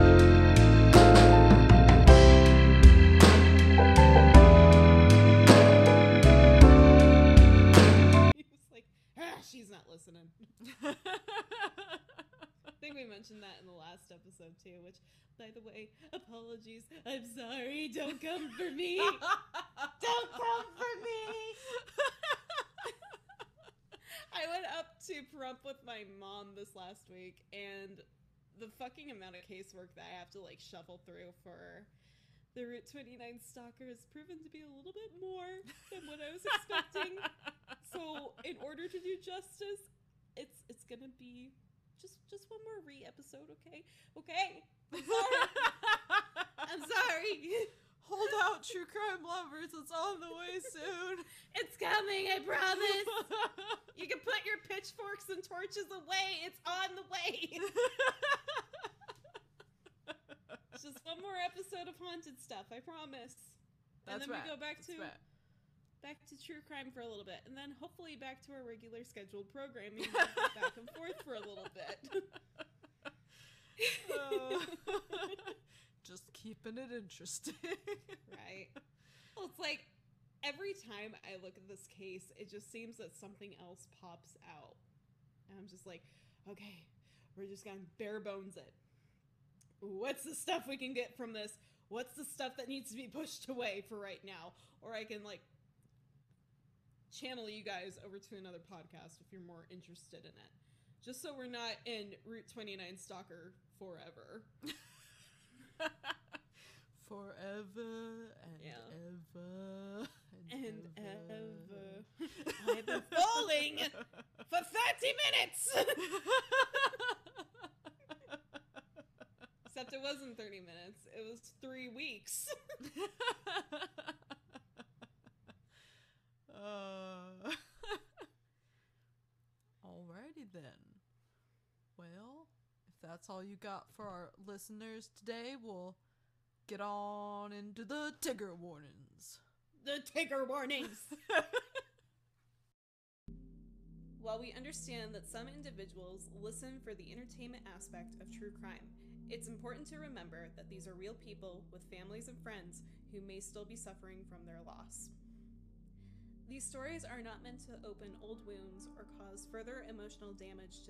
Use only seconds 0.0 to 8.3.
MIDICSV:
0, 0, Header, 1, 6, 480
1, 0, Start_track
1, 0, Key_signature, 0, "major"
1, 0, Tempo, 755668
1, 1319, Time_signature, 6, 3, 24, 8
1, 5283, End_track
2, 0, Start_track
2, 0, Title_t, "Upright piano"
2, 0, Program_c, 0, 0
2, 0, Control_c, 0, 64, 127
2, 0, Note_on_c, 0, 63, 98
2, 0, Note_on_c, 0, 65, 94
2, 0, Note_on_c, 0, 69, 95
2, 0, Note_on_c, 0, 72, 90
2, 0, Note_on_c, 0, 74, 84
2, 0, Note_on_c, 0, 75, 114
2, 321, Note_off_c, 0, 63, 0
2, 324, Note_off_c, 0, 65, 0
2, 325, Note_off_c, 0, 69, 0
2, 326, Note_off_c, 0, 72, 0
2, 328, Note_off_c, 0, 75, 0
2, 592, Note_on_c, 0, 63, 82
2, 596, Note_on_c, 0, 65, 71
2, 601, Note_on_c, 0, 68, 60
2, 601, Note_on_c, 0, 72, 73
2, 605, Note_on_c, 0, 77, 92
2, 640, Note_on_c, 0, 69, 73
2, 641, Note_off_c, 0, 68, 0
2, 840, Note_on_c, 0, 81, 67
2, 1041, Note_off_c, 0, 63, 0
2, 1043, Note_off_c, 0, 65, 0
2, 1046, Note_off_c, 0, 72, 0
2, 1048, Note_off_c, 0, 77, 0
2, 1063, Note_off_c, 0, 81, 0
2, 1065, Note_off_c, 0, 69, 0
2, 1079, Note_on_c, 0, 77, 67
2, 1302, Note_off_c, 0, 77, 0
2, 1311, Note_on_c, 0, 64, 94
2, 1318, Note_on_c, 0, 48, 74
2, 1320, Note_on_c, 0, 67, 91
2, 1327, Note_on_c, 0, 72, 103
2, 1328, Control_c, 0, 64, 0
2, 1333, Note_off_c, 0, 74, 0
2, 1455, Control_c, 0, 64, 127
2, 1761, Note_off_c, 0, 64, 0
2, 1765, Note_off_c, 0, 67, 0
2, 1769, Note_off_c, 0, 72, 0
2, 2013, Note_off_c, 0, 48, 0
2, 2401, Note_on_c, 0, 79, 66
2, 2407, Note_on_c, 0, 71, 58
2, 2514, Note_off_c, 0, 79, 0
2, 2517, Note_off_c, 0, 71, 0
2, 2523, Note_on_c, 0, 81, 77
2, 2524, Note_on_c, 0, 72, 62
2, 2635, Note_off_c, 0, 81, 0
2, 2636, Note_off_c, 0, 72, 0
2, 2639, Note_on_c, 0, 79, 69
2, 2642, Note_on_c, 0, 71, 60
2, 2756, Note_on_c, 0, 59, 103
2, 2760, Note_on_c, 0, 62, 92
2, 2760, Note_on_c, 0, 64, 93
2, 2762, Note_on_c, 0, 52, 83
2, 2765, Note_on_c, 0, 67, 76
2, 2768, Control_c, 0, 64, 0
2, 2768, Note_on_c, 0, 74, 110
2, 2803, Note_off_c, 0, 67, 0
2, 2804, Note_on_c, 0, 68, 91
2, 2867, Note_off_c, 0, 79, 0
2, 2869, Note_off_c, 0, 71, 0
2, 2885, Control_c, 0, 64, 127
2, 3203, Note_off_c, 0, 59, 0
2, 3205, Note_off_c, 0, 62, 0
2, 3206, Note_off_c, 0, 64, 0
2, 3209, Note_off_c, 0, 74, 0
2, 3227, Note_off_c, 0, 68, 0
2, 3455, Note_off_c, 0, 52, 0
2, 3477, Note_on_c, 0, 59, 84
2, 3478, Note_on_c, 0, 62, 78
2, 3483, Note_on_c, 0, 64, 82
2, 3486, Note_on_c, 0, 68, 74
2, 3488, Note_on_c, 0, 73, 79
2, 3525, Note_off_c, 0, 73, 0
2, 3528, Note_on_c, 0, 74, 95
2, 3723, Note_off_c, 0, 68, 0
2, 3725, Note_on_c, 0, 80, 70
2, 3729, Note_on_c, 0, 71, 60
2, 3744, Note_off_c, 0, 74, 0
2, 3924, Note_off_c, 0, 59, 0
2, 3925, Note_off_c, 0, 62, 0
2, 3927, Note_off_c, 0, 64, 0
2, 3950, Note_off_c, 0, 80, 0
2, 3952, Note_off_c, 0, 71, 0
2, 3966, Note_on_c, 0, 76, 76
2, 3969, Note_on_c, 0, 68, 65
2, 4077, Note_off_c, 0, 76, 0
2, 4078, Note_off_c, 0, 68, 0
2, 4083, Note_on_c, 0, 74, 70
2, 4198, Note_on_c, 0, 60, 102
2, 4201, Note_on_c, 0, 62, 94
2, 4204, Note_on_c, 0, 50, 83
2, 4205, Note_on_c, 0, 66, 94
2, 4206, Control_c, 0, 64, 0
2, 4209, Note_on_c, 0, 69, 88
2, 4211, Note_on_c, 0, 72, 84
2, 4242, Note_off_c, 0, 74, 0
2, 4247, Note_off_c, 0, 72, 0
2, 4252, Note_on_c, 0, 74, 114
2, 4333, Control_c, 0, 64, 127
2, 4644, Note_off_c, 0, 60, 0
2, 4646, Note_off_c, 0, 62, 0
2, 4648, Note_off_c, 0, 66, 0
2, 4650, Note_off_c, 0, 69, 0
2, 4671, Note_off_c, 0, 74, 0
2, 4896, Note_off_c, 0, 50, 0
2, 5164, Note_on_c, 0, 84, 67
2, 5170, Note_on_c, 0, 76, 60
2, 5276, Note_off_c, 0, 84, 0
2, 5279, Note_off_c, 0, 76, 0
2, 5283, End_track
3, 0, Start_track
3, 0, Title_t, "Analog synth pad"
3, 0, Program_c, 1, 89
3, 0, Note_on_c, 1, 57, 76
3, 0, Note_on_c, 1, 60, 68
3, 0, Note_on_c, 1, 63, 69
3, 0, Note_on_c, 1, 65, 80
3, 1292, Note_off_c, 1, 57, 0
3, 1292, Note_off_c, 1, 60, 0
3, 1292, Note_off_c, 1, 63, 0
3, 1293, Note_off_c, 1, 65, 0
3, 5283, End_track
4, 0, Start_track
4, 0, Title_t, "Tonewheel organ"
4, 0, Program_c, 2, 16
4, 0, Note_on_c, 2, 51, 64
4, 0, Note_on_c, 2, 60, 56
4, 0, Note_on_c, 2, 65, 60
4, 0, Note_on_c, 2, 69, 73
4, 1294, Note_off_c, 2, 51, 0
4, 1294, Note_off_c, 2, 60, 0
4, 1294, Note_off_c, 2, 69, 0
4, 1295, Note_off_c, 2, 65, 0
4, 1323, Note_on_c, 2, 55, 63
4, 1323, Note_on_c, 2, 67, 75
4, 1324, Note_on_c, 2, 60, 63
4, 1326, Note_on_c, 2, 52, 69
4, 2747, Note_off_c, 2, 55, 0
4, 2747, Note_off_c, 2, 60, 0
4, 2747, Note_off_c, 2, 67, 0
4, 2748, Note_off_c, 2, 52, 0
4, 2767, Note_on_c, 2, 56, 61
4, 2768, Note_on_c, 2, 50, 72
4, 2768, Note_on_c, 2, 59, 63
4, 2768, Note_on_c, 2, 64, 80
4, 4189, Note_off_c, 2, 56, 0
4, 4189, Note_off_c, 2, 59, 0
4, 4189, Note_off_c, 2, 64, 0
4, 4197, Note_on_c, 2, 66, 83
4, 4198, Note_on_c, 2, 57, 63
4, 4200, Note_on_c, 2, 60, 65
4, 5283, Note_off_c, 2, 50, 0
4, 5283, Note_off_c, 2, 57, 0
4, 5283, Note_off_c, 2, 60, 0
4, 5283, Note_off_c, 2, 66, 0
4, 5283, End_track
5, 0, Start_track
5, 0, Title_t, "Fingered electric bass"
5, 0, Program_c, 3, 33
5, 0, Note_on_c, 3, 29, 106
5, 333, Note_off_c, 3, 29, 0
5, 359, Note_on_c, 3, 33, 91
5, 579, Note_off_c, 3, 33, 0
5, 601, Note_on_c, 3, 33, 85
5, 1054, Note_off_c, 3, 33, 0
5, 1078, Note_on_c, 3, 34, 89
5, 1299, Note_off_c, 3, 34, 0
5, 1318, Note_on_c, 3, 36, 108
5, 1773, Note_off_c, 3, 36, 0
5, 1797, Note_on_c, 3, 40, 92
5, 2493, Note_off_c, 3, 40, 0
5, 2523, Note_on_c, 3, 38, 92
5, 2742, Note_off_c, 3, 38, 0
5, 2758, Note_on_c, 3, 40, 110
5, 3241, Note_off_c, 3, 40, 0
5, 3241, Note_on_c, 3, 44, 95
5, 3935, Note_off_c, 3, 44, 0
5, 3961, Note_on_c, 3, 36, 95
5, 4181, Note_off_c, 3, 36, 0
5, 4202, Note_on_c, 3, 38, 108
5, 4655, Note_off_c, 3, 38, 0
5, 4681, Note_on_c, 3, 42, 92
5, 5283, Note_off_c, 3, 42, 0
5, 5283, End_track
6, 0, Start_track
6, 0, Title_t, "Drums"
6, 121, Note_on_c, 9, 51, 46
6, 185, Note_off_c, 9, 51, 0
6, 357, Note_on_c, 9, 51, 64
6, 420, Note_off_c, 9, 51, 0
6, 596, Note_on_c, 9, 39, 89
6, 606, Note_on_c, 9, 38, 61
6, 659, Note_off_c, 9, 39, 0
6, 670, Note_off_c, 9, 38, 0
6, 724, Note_on_c, 9, 38, 61
6, 788, Note_off_c, 9, 38, 0
6, 955, Note_on_c, 9, 47, 79
6, 1019, Note_off_c, 9, 47, 0
6, 1076, Note_on_c, 9, 45, 93
6, 1139, Note_off_c, 9, 45, 0
6, 1197, Note_on_c, 9, 43, 95
6, 1261, Note_off_c, 9, 43, 0
6, 1317, Note_on_c, 9, 49, 103
6, 1318, Note_on_c, 9, 36, 108
6, 1380, Note_off_c, 9, 49, 0
6, 1381, Note_off_c, 9, 36, 0
6, 1561, Note_on_c, 9, 51, 49
6, 1624, Note_off_c, 9, 51, 0
6, 1798, Note_on_c, 9, 36, 94
6, 1799, Note_on_c, 9, 51, 68
6, 1862, Note_off_c, 9, 36, 0
6, 1862, Note_off_c, 9, 51, 0
6, 2038, Note_on_c, 9, 51, 71
6, 2041, Note_on_c, 9, 39, 93
6, 2049, Note_on_c, 9, 38, 117
6, 2102, Note_off_c, 9, 51, 0
6, 2104, Note_off_c, 9, 39, 0
6, 2113, Note_off_c, 9, 38, 0
6, 2278, Note_on_c, 9, 51, 45
6, 2341, Note_off_c, 9, 51, 0
6, 2515, Note_on_c, 9, 51, 61
6, 2578, Note_off_c, 9, 51, 0
6, 2759, Note_on_c, 9, 36, 106
6, 2759, Note_on_c, 9, 51, 72
6, 2822, Note_off_c, 9, 51, 0
6, 2823, Note_off_c, 9, 36, 0
6, 3000, Note_on_c, 9, 51, 49
6, 3064, Note_off_c, 9, 51, 0
6, 3239, Note_on_c, 9, 51, 68
6, 3303, Note_off_c, 9, 51, 0
6, 3479, Note_on_c, 9, 51, 70
6, 3481, Note_on_c, 9, 39, 98
6, 3490, Note_on_c, 9, 38, 121
6, 3542, Note_off_c, 9, 51, 0
6, 3544, Note_off_c, 9, 39, 0
6, 3553, Note_off_c, 9, 38, 0
6, 3720, Note_on_c, 9, 51, 45
6, 3783, Note_off_c, 9, 51, 0
6, 3955, Note_on_c, 9, 51, 67
6, 4018, Note_off_c, 9, 51, 0
6, 4199, Note_on_c, 9, 51, 72
6, 4200, Note_on_c, 9, 36, 102
6, 4263, Note_off_c, 9, 51, 0
6, 4264, Note_off_c, 9, 36, 0
6, 4443, Note_on_c, 9, 51, 47
6, 4507, Note_off_c, 9, 51, 0
6, 4681, Note_on_c, 9, 36, 96
6, 4682, Note_on_c, 9, 51, 68
6, 4744, Note_off_c, 9, 36, 0
6, 4745, Note_off_c, 9, 51, 0
6, 4919, Note_on_c, 9, 39, 96
6, 4924, Note_on_c, 9, 51, 71
6, 4935, Note_on_c, 9, 38, 125
6, 4983, Note_off_c, 9, 39, 0
6, 4987, Note_off_c, 9, 51, 0
6, 4998, Note_off_c, 9, 38, 0
6, 5161, Note_on_c, 9, 51, 45
6, 5225, Note_off_c, 9, 51, 0
6, 5283, End_track
0, 0, End_of_file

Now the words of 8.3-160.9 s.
He was like, "Ah, she's not listening." I think we mentioned that in the last episode too, which, by the way, apologies. I'm sorry. Don't come for me. Don't come for me. I went up to Prump with my mom this last week, and the fucking amount of casework that I have to like shuffle through for the Route 29 stalker has proven to be a little bit more than what I was expecting. so, in order to do justice, it's it's gonna be just just one more re episode, okay? Okay. I'm sorry. I'm sorry. Hold out, true crime lovers. It's on the way soon. It's coming, I promise. You can put your pitchforks and torches away. It's on the way. Just one more episode of haunted stuff, I promise. and That's then right. we go back That's to right. Back to true crime for a little bit, and then hopefully back to our regular scheduled programming, back and forth for a little bit. Uh, just keeping it interesting. right? Well, it's like every time I look at this case, it just seems that something else pops out. And I'm just like, okay, we're just gonna bare bones it. What's the stuff we can get from this? What's the stuff that needs to be pushed away for right now? Or I can like channel you guys over to another podcast if you're more interested in it. Just so we're not in Route 29 Stalker forever. Forever and Yeah. ever and, And ever. ever. I've been falling for 30 minutes! Except it wasn't 30 minutes, it was three weeks. Uh, alrighty then. Well, if that's all you got for our listeners today, we'll get on into the Tigger warnings. the Tigger warnings! While we understand that some individuals listen for the entertainment aspect of true crime, it's important to remember that these are real people with families and friends who may still be suffering from their loss. These stories are not meant to open old wounds or cause further emotional damage to